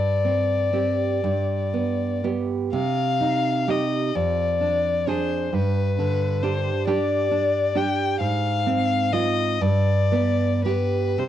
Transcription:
Already playing: G2 D5
0.25 C4
0.73 C4 G4
1.24 G2
1.74 B3
2.24 B3 G4
2.73 C3 F5
3.21 D#4
3.68 D#4 G4 D#5
4.15 F2 D5
4.60 D4
5.07 D4 G#4 C5
5.53 G2 B4
5.98 D3
6.43 D4 G4 C5
6.87 D4 G4 D5
7.31 D4
7.75 D4 G4 G5
8.20 G#2 F5
8.67 C4
9.13 C4 F4 D#5
9.61 G2 D5
10.12 B3
10.64 B3 G4 B4
11.18 C3 C5

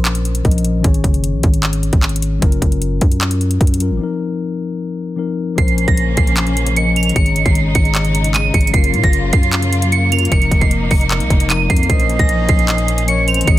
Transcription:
Already playing: A#1 F3 C#4 A#4 C5
0.05 clap, closed hi-hat
0.15 closed hi-hat
0.25 closed hi-hat
0.35 closed hi-hat
0.43 A#1 F3 C#4 A#4 D#5, kick, closed hi-hat
0.51 closed hi-hat
0.58 closed hi-hat
0.65 closed hi-hat
0.81 G#1 D#3 C#4, kick, closed hi-hat
0.85 G#4 C#5
0.94 closed hi-hat
1.04 F#1, kick, closed hi-hat
1.14 closed hi-hat
1.24 closed hi-hat
1.34 A#1
1.43 G#1, kick, closed hi-hat
1.54 closed hi-hat
1.63 clap, closed hi-hat
1.73 closed hi-hat
1.83 closed hi-hat
1.93 G#1, kick, closed hi-hat
2.03 clap, closed hi-hat
2.09 closed hi-hat
2.16 closed hi-hat
2.22 closed hi-hat
2.39 F#1 F#3 C#4, kick, closed hi-hat
2.43 F4 A#4
2.52 closed hi-hat
2.62 F#1, kick, closed hi-hat
2.72 closed hi-hat
2.82 closed hi-hat
3.01 F#2, kick, closed hi-hat
3.12 closed hi-hat
3.21 clap, closed hi-hat
3.31 closed hi-hat
3.41 closed hi-hat
3.51 closed hi-hat
3.61 F#2, kick, closed hi-hat
3.67 closed hi-hat
3.74 closed hi-hat
3.79 F#3 C#4 F4 A#4, closed hi-hat
3.90 G#1
3.97 F3 C4
4.01 D#4 A#4
5.16 F3 C4 D#4 A#4
5.55 A#1 C#3 F3 A#3 C#4 C7, kick, closed hi-hat
5.60 A#4 C5
5.68 closed hi-hat
5.78 closed hi-hat
5.88 A#1 A#6, kick, closed hi-hat
5.97 closed hi-hat
6.17 A#1 C7, kick, closed hi-hat
6.27 closed hi-hat
6.37 clap, closed hi-hat
6.47 closed hi-hat
6.57 closed hi-hat
6.67 closed hi-hat
6.75 F3 C#4 A#4 D#5 C#7, closed hi-hat
6.96 F7, closed hi-hat
7.03 closed hi-hat
7.09 D#3, closed hi-hat
7.15 G#1 C#3 D#3 G#3 C#4 D#4 G#4 C#7, kick, closed hi-hat
7.19 C#5
7.26 closed hi-hat
7.36 closed hi-hat
7.45 G#1 C7, kick, closed hi-hat
7.55 closed hi-hat
7.75 G#1 C#7, kick, closed hi-hat
7.85 closed hi-hat
7.95 clap, closed hi-hat
8.05 closed hi-hat
8.15 closed hi-hat
8.24 closed hi-hat
8.34 D#7, clap, closed hi-hat
8.54 G#1 C#7, kick, closed hi-hat
8.61 closed hi-hat
8.67 F#3, closed hi-hat
8.73 F#1 F#3 A#3 C#4 F4 C7, kick, closed hi-hat
8.77 A#4
8.84 closed hi-hat
8.94 A#2, closed hi-hat
9.04 F#1 A#6, kick, closed hi-hat
9.13 closed hi-hat
9.33 F#2 C7, kick, closed hi-hat
9.43 closed hi-hat
9.53 clap, closed hi-hat
9.62 closed hi-hat
9.73 closed hi-hat
9.82 closed hi-hat
9.92 C#7, closed hi-hat
10.11 F#3 C#4 F4 A#4 F7, closed hi-hat
10.19 closed hi-hat
10.25 F3, closed hi-hat
10.31 F1 A#2 F3 C4 D#4 C#7, kick, closed hi-hat
10.35 A#4
10.42 closed hi-hat
10.51 F1, kick, closed hi-hat
10.61 C7, kick, closed hi-hat
10.71 closed hi-hat
10.91 F1 C#7, kick, open hi-hat
11.01 closed hi-hat
11.11 clap, closed hi-hat
11.20 C2, closed hi-hat
11.30 F1, kick, closed hi-hat
11.40 closed hi-hat
11.47 F3 C4 D#4 A#4 D#7, clap, closed hi-hat
11.70 F2 C7, kick, closed hi-hat
11.77 closed hi-hat
11.83 closed hi-hat
11.87 A#1 F3 C#4 D#5 C7, kick, closed hi-hat
11.91 A#4 C5
12.00 closed hi-hat
12.10 closed hi-hat
12.19 A#1 A#6, kick, closed hi-hat
12.29 closed hi-hat
12.49 A#1 C7, kick, closed hi-hat
12.59 closed hi-hat
12.68 clap, closed hi-hat
12.78 closed hi-hat
12.88 closed hi-hat
12.98 closed hi-hat
13.06 F3 C#4 A#4 C#5 D#5 C#7, closed hi-hat
13.28 C5 F7, closed hi-hat
13.34 closed hi-hat
13.41 D#3, closed hi-hat
13.46 G#1 C#3 D#3 G#3 C#4 D#4 G#4 D#5 C#7, kick, closed hi-hat
13.50 C#5

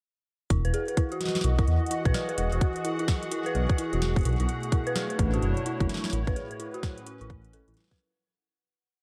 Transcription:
0.50 E1 E3 E4 F#4 F#5, kick, closed hi-hat
0.65 E1 B4, closed hi-hat
0.74 G#4, closed hi-hat
0.88 B4, closed hi-hat
0.94 E4 F#4, kick, closed hi-hat
1.11 F#4 D#5, closed hi-hat
1.21 snare, closed hi-hat
1.25 snare
1.28 snare
1.35 snare, closed hi-hat
1.41 B1 E4, snare, closed hi-hat
1.59 E4, kick, closed hi-hat
1.67 E2, closed hi-hat
1.85 G#4, closed hi-hat
1.91 E4, closed hi-hat
2.05 B1 B4, kick, closed hi-hat
2.14 G#4, snare, closed hi-hat
2.29 B4, closed hi-hat
2.38 E1 E4, closed hi-hat
2.52 E1 F#4, closed hi-hat
2.61 kick, closed hi-hat
2.76 closed hi-hat
2.85 E4, closed hi-hat
2.99 E4, closed hi-hat
3.08 kick, snare, closed hi-hat
3.23 closed hi-hat
3.31 E4, closed hi-hat
3.46 B4, closed hi-hat
3.55 B1 G#4, closed hi-hat
3.69 B4, kick, closed hi-hat
3.78 E4, closed hi-hat
3.93 E1 F#4, closed hi-hat
4.02 snare, closed hi-hat
4.16 kick, closed hi-hat
4.19 closed hi-hat
4.21 closed hi-hat
4.23 B2 E4, closed hi-hat
4.25 B1, closed hi-hat
4.33 closed hi-hat
4.36 E4, closed hi-hat
4.40 B1, closed hi-hat
4.49 A3, closed hi-hat
4.63 closed hi-hat
4.72 E4, kick, closed hi-hat
4.87 B4, closed hi-hat
4.96 G#4, snare, closed hi-hat
5.10 D4 E4 B4 C#5, closed hi-hat
5.19 A1 E4, kick, closed hi-hat
5.34 F#4, closed hi-hat
5.42 F#1, closed hi-hat
5.57 closed hi-hat
5.66 E4, closed hi-hat
5.80 F#1 E4, kick, closed hi-hat
5.89 snare, closed hi-hat
5.94 snare
5.97 snare
6.04 snare, closed hi-hat
6.10 A1 A2 E4, snare, closed hi-hat
6.27 A1 B4, kick, closed hi-hat
6.36 G#4, closed hi-hat
6.51 B4, closed hi-hat
6.60 E4, closed hi-hat
6.74 F#4, closed hi-hat
6.83 kick, snare, closed hi-hat
6.96 C#4, closed hi-hat
7.07 E4, closed hi-hat
7.21 A1 E4, closed hi-hat
7.30 kick, closed hi-hat
7.44 closed hi-hat
7.53 A4, closed hi-hat
7.68 A1 E4, closed hi-hat
7.74 snare, closed hi-hat
7.77 E4, snare, closed hi-hat
7.82 snare, closed hi-hat
7.88 B4, snare
7.91 kick, snare, closed hi-hat
7.94 snare, closed hi-hat
7.96 snare
7.98 snare

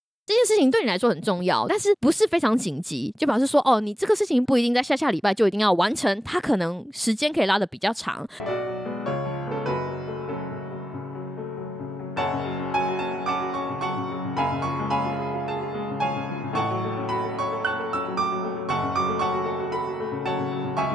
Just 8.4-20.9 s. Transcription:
Already playing: A1 A2 A3 C#4 F#4 G#4 D5 E5
8.46 B1 F#4 D5
8.67 F#3
8.85 G#3 B3
9.06 C#2 F4 C#5
9.25 F3
9.47 G#3 B3
9.51 C#4 A4
9.66 F#1 F#2 F#4 B4
9.88 F#3
10.08 A3
10.29 F#3 C#4 A4
10.51 C#3
10.71 F#3
10.94 C#3
11.15 F#3
11.38 A3
11.57 F#3
11.80 C#3
11.99 F#3
12.16 F#1 F#2 C#5 F#5 A5
12.32 C#3
12.46 F#3
12.59 C#4
12.74 F#3 G#5
12.88 F#4
12.99 C#4 A5
13.14 F#3
13.26 C#4 F#5 A5 D6
13.40 F#4
13.54 C#4 C#6
13.69 C#3
13.81 F#3 F#5 A5 C#6
13.97 C#3
14.12 F#3
14.25 C#3
14.37 F#1 F#2 F5 G#5 B5
14.52 C#3
14.62 F3 C#6
14.79 G#3
14.90 C#4 F5 G#5 B5
15.05 F4
15.19 G#4
15.34 F4
15.48 G#4 A5
15.61 F4
15.74 G#3
15.90 C#3
16.00 F3 C#5 F5 G#5
16.16 C#3
16.29 F3
16.43 C#3
16.53 A1 A2 F#5 A5 C#6
16.71 F#3
16.85 A3
16.97 C#4
17.09 F#4 B5
17.25 A4
17.39 C#5 C#6
17.52 A4
17.65 C#5 A5 C#6 F#6
17.80 A4
17.93 C#4 E6
18.08 F#3
18.17 A3 D6
18.32 F#3
18.44 A3
18.57 F#3
18.69 F#1 F#2 F#5 A5 C#6
18.83 C#3
18.96 F#3 D6
19.09 A3
19.19 C#4 F#5 A5 C#6
19.33 F#4
19.45 A4
19.60 F#4
19.72 A4 B5
19.87 F#4
20.00 A3
20.12 C#3
20.26 F#3 C#5 F#5 A5
20.39 C#3
20.52 F#3
20.65 C#3
20.77 C#2 E5 G#5 C#6
20.90 G#2

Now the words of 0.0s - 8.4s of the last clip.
这件事情对你来说很重要，但是不是非常紧急，就表示说，哦，你这个事情不一定在下下礼拜就一定要完成，它可能时间可以拉的比较长。